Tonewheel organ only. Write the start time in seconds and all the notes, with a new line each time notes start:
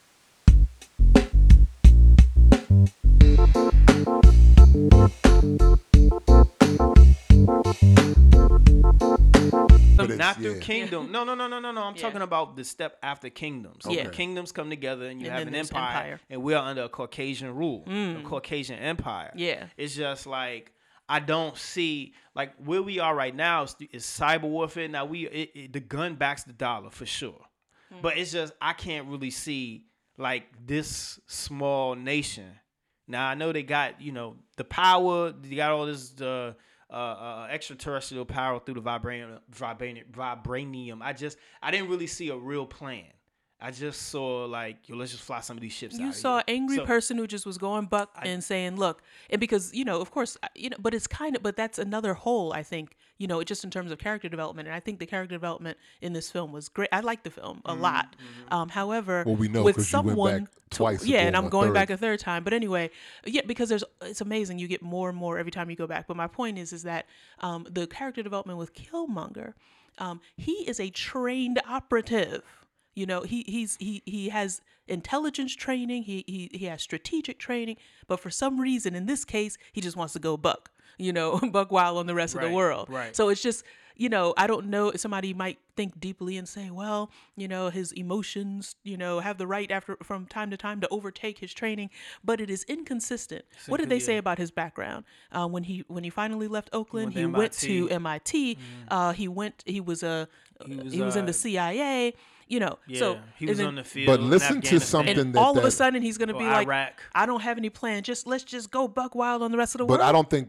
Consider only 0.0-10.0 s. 3.21 G2 D3
3.38 F4 A4
3.55 A#3 C4 F4 A4
3.89 G2 D3
4.06 A#3 C4 F4 A4
4.23 F4 A4
4.58 F4 A4
4.74 G2 D3
4.91 A#3 C4 F4 A4
5.25 F4 A4
5.42 G2 D3
5.60 F4 A4
5.94 G2 D3
6.11 F4 A4
6.28 A#3 C4 F4 A4
6.63 G2 D3
6.79 A#3 C4 F4 A4
6.96 F4 A4
7.30 G2 D3
7.47 A#3 C4 F4 A4
7.65 F4 A4
7.99 G2 D3
8.32 A#3 C4 F4 A4
8.50 F4 A4
8.67 G2 D3
8.84 F4 A4
9.01 A#3 C4 F4 A4
9.35 G2 D3
9.52 A#3 C4 F4 A4
9.70 F4 A4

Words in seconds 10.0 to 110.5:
evidence, not through yeah. kingdom. No, no, no, no, no, no. I'm Yeah. talking about the step after kingdoms. Yeah. the kingdoms come together and you And have an empire, empire. Mm. and we are under a Caucasian rule, a Caucasian empire. Yeah. it's just like I don't see like where we are right now is, is cyber warfare. Now we it, it, the gun backs the dollar for sure, Hmm. but it's just I can't really see like this small nation. Now I know they got you know the power. They got all this uh, uh, uh, extraterrestrial power through the vibranium, vibranium. Vibranium. I just I didn't really see a real plan. I just saw like yo, let's just fly some of these ships. You out saw here. an angry So- person who just was going buck and saying, "Look," and because you know, of course, you know, but it's kind of, but that's another hole. I think you know, just in terms of character development, and I think the character development in this film was great. I like the film a lot. Um, however, Well, we know with 'cause you went someone back twice yeah, and I'm going third. back a third time. But anyway, yeah, because there's it's amazing. You get more and more every time you go back. But my point is, is that um, the character development with Killmonger, um, he is a trained operative. You know, he he's he he has intelligence training, he he he has strategic training, but for some reason in this case, he just wants to go buck, you know, buck wild on the rest of the world. right. So it's just, you know, I don't know somebody might think deeply and say, well, you know, his emotions, you know, have the right after from time to time to overtake his training, but it is inconsistent. what did they say about his background? Uh, when he when he finally left Oakland, Went to he went to MIT. MIT. Uh, he went. He was a. He was, was, in uh, the CIA. You know. Yeah, so he was then- on the field. But listen to something and that- all of a sudden he's going to Or be like, I don't have any plan. Just let's just go buck wild on the rest of the But world. But I don't think